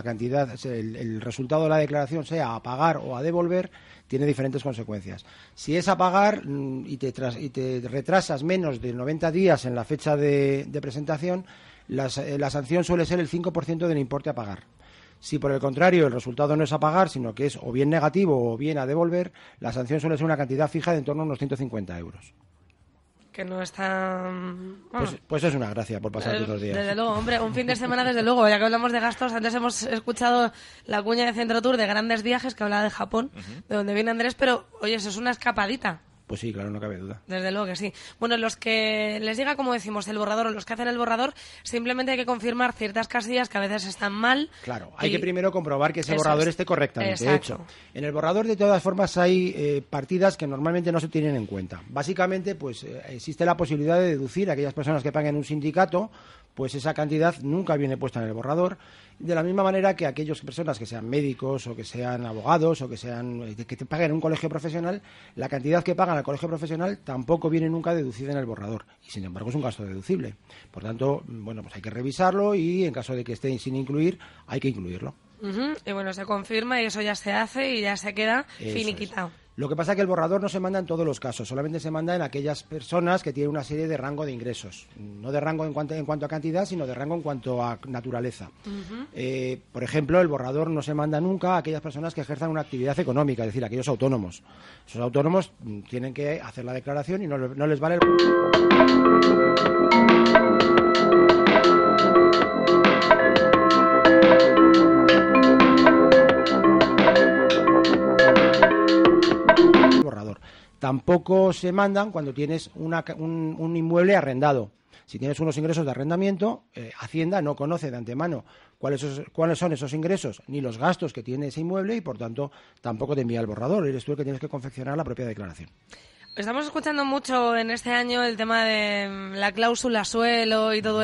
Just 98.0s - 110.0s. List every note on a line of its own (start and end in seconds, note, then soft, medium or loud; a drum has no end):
98.02 99.24 F1 loud
98.02 103.49 G#3 medium
98.02 103.49 F4 medium
98.02 98.18 F4 loud
98.02 109.01 C5 medium
98.02 109.06 E5 medium
98.02 kick loud
98.19 closed hi-hat medium
98.53 98.69 F4 medium
98.53 98.70 F4 medium
98.53 kick loud
98.53 closed hi-hat medium
98.53 low woodblock soft
98.71 98.76 C4 medium
98.71 snare loud
98.80 98.85 C4 medium
98.80 low woodblock medium
98.88 closed hi-hat medium
99.05 99.22 F4 loud
99.22 99.38 C2 loud
99.22 closed hi-hat medium
99.40 100.10 F1 loud
99.57 99.74 F4 medium
99.57 closed hi-hat medium
99.66 kick medium
99.91 100.40 A#3 medium
99.91 closed hi-hat medium
100.08 100.42 A#1 medium
100.08 100.25 F4 loud
100.08 snare loud
100.26 closed hi-hat medium
100.35 low woodblock medium
100.43 100.76 G#1 loud
100.60 100.77 F4 medium
100.60 kick loud
100.60 closed hi-hat medium
100.77 102.00 F1 loud
100.77 kick loud
100.95 closed hi-hat medium
101.12 101.28 F4 loud
101.29 kick loud
101.29 closed hi-hat medium
101.29 low woodblock soft
101.47 snare loud
101.56 low woodblock medium
101.64 101.80 F4 medium
101.64 closed hi-hat medium
101.98 102.14 C2 medium
101.98 closed hi-hat medium
102.15 103.01 F1 loud
102.15 102.32 F4 loud
102.33 closed hi-hat medium
102.42 kick medium
102.67 102.84 F4 medium
102.67 closed hi-hat medium
102.85 snare loud
103.02 103.20 F1 medium
103.02 closed hi-hat medium
103.11 low woodblock medium
103.19 103.37 C2 loud
103.19 103.35 C5 medium
103.36 103.52 F1 medium
103.36 kick loud
103.36 closed hi-hat medium
103.53 104.75 C2 loud
103.53 109.01 G3 medium
103.53 103.70 E4 loud
103.53 109.01 E4 medium
103.53 kick loud
103.71 closed hi-hat medium
104.05 104.21 E4 medium
104.05 104.55 C5 loud
104.05 kick loud
104.05 closed hi-hat medium
104.05 low woodblock soft
104.22 snare loud
104.31 low woodblock medium
104.40 closed hi-hat medium
104.57 104.78 E4 medium
104.57 104.73 E4 loud
104.74 104.90 A#1 medium
104.74 closed hi-hat medium
104.91 105.62 C2 loud
105.09 105.59 C5 loud
105.09 closed hi-hat medium
105.17 kick medium
105.35 105.55 C4 medium
105.43 closed hi-hat medium
105.60 105.94 E2 medium
105.60 105.95 C4 medium
105.60 105.77 E4 loud
105.60 snare loud
105.77 closed hi-hat medium
105.86 low woodblock medium
105.95 106.28 E2 loud
106.12 106.62 C5 loud
106.12 kick loud
106.12 closed hi-hat medium
106.29 107.51 C2 loud
106.29 kick loud
106.46 closed hi-hat medium
106.64 106.80 E4 loud
106.81 kick loud
106.81 closed hi-hat medium
106.81 low woodblock soft
106.98 snare loud
107.07 low woodblock medium
107.15 107.66 C5 loud
107.15 closed hi-hat medium
107.50 107.66 G1 medium
107.50 closed hi-hat medium
107.67 108.52 C2 loud
107.67 107.84 E4 loud
107.85 closed hi-hat medium
107.93 kick medium
108.19 108.69 C5 loud
108.19 closed hi-hat medium
108.28 low woodblock soft
108.36 snare loud
108.53 108.71 C2 medium
108.53 closed hi-hat medium
108.63 low woodblock medium
108.71 108.87 E4 loud
108.88 closed hi-hat medium
109.05 110.02 F1 loud
109.05 110.02 F3 medium
109.05 110.02 G#3 medium
109.05 109.22 F4 medium
109.05 110.02 C5 medium
109.05 kick loud
109.23 closed hi-hat medium
109.31 kick medium
109.49 low woodblock medium
109.56 109.73 E4 medium
109.56 109.72 F4 medium
109.56 closed hi-hat medium
109.74 109.80 C4 medium
109.74 snare loud
109.83 109.88 C4 medium
109.83 low woodblock medium
109.91 closed hi-hat medium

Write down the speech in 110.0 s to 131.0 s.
borrador. Tampoco se mandan cuando tienes una un inmueble arrendado. Si tienes unos ingresos de arrendamiento, eh, Hacienda no conoce de antemano cuáles, esos- cuáles son esos ingresos ni los gastos que tiene ese inmueble y, por tanto, tampoco te envía el borrador. Eres tú el que tienes que confeccionar la propia declaración. Estamos escuchando mucho en este año el tema de mm, la cláusula suelo y todo